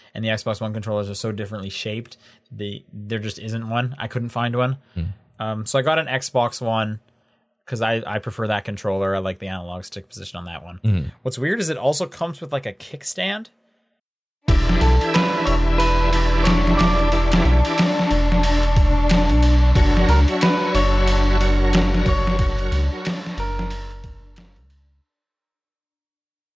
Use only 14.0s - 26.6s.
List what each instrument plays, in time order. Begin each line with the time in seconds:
14.48 sub bass E1, tonewheel organ E3 D4 E4 G4, string section D4, synth texture D4 C#6, kick, ride
14.69 snare
14.81 sub bass B1, clean electric guitar A4, ride
15.01 tonewheel organ E3 E4 G4 E5, ride
15.14 clean electric guitar B4, snare, ride
15.46 sub bass E1, clean electric guitar C#5, ride
15.78 clean electric guitar B4, ride
16.12 tonewheel organ E3 D4 E4 G4, ride
16.44 clean electric guitar C#5, snare, ride
16.67 snare
16.78 sub bass E1, clean electric guitar D5, snare, ride
16.99 ride
17.12 tonewheel organ E3 E4 G4 D5, ride
17.32 snare, ride
17.44 sub bass B1, ride
17.65 tonewheel organ E3 E4 G4 D5, ride
17.78 snare, ride
17.99 snare
18.11 sub bass E1, ride
18.32 snare
18.43 ride
18.63 ride
18.76 kick, ride
19.09 snare, ride
19.29 sub bass B1, ride
19.43 ride
19.75 sub bass F#1, tonewheel organ F#3 F#4 A#4 C#5, kick, ride
19.97 snare
20.08 sub bass C#2, clean electric guitar A#4, ride
20.28 tonewheel organ F#3 F#4 C#5 E5, ride
20.41 clean electric guitar B4, snare, ride
20.74 sub bass F#1, clean electric guitar C#5, ride
21.07 ride
21.40 tonewheel organ F#3 F#4 A#4 C#5, ride
21.73 snare, ride
21.94 snare
22.06 sub bass F#1, clean electric guitar C#5, kick, ride
22.27 snare
22.39 tonewheel organ F#3 F#4 A#4 C#5, kick, ride
22.59 ride
22.72 sub bass C#2, ride
22.92 tonewheel organ F#3 F#4 A#4 C#5
23.05 snare, ride
23.27 snare
23.37 sub bass F#1, clean electric guitar A#4, ride
23.59 snare
23.70 ride
23.90 ride
24.04 kick, ride
24.36 snare, ride
24.56 sub bass C#2, ride
24.70 ride